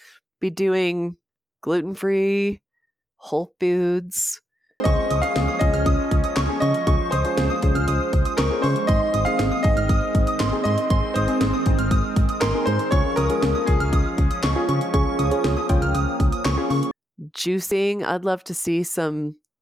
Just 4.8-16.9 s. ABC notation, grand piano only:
X:1
M:4/4
L:1/16
Q:1/4=119
K:Dblyd
V:1 name="Grand piano"
e3 f3 e8 e2- | e2 c8 z2 B2 c2 | e3 f3 e8 e2- | e2 c8 z2 B2 c2 |
d2 B4 A8- A2- | A12 z4 |]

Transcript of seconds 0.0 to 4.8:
be doing gluten free, whole foods,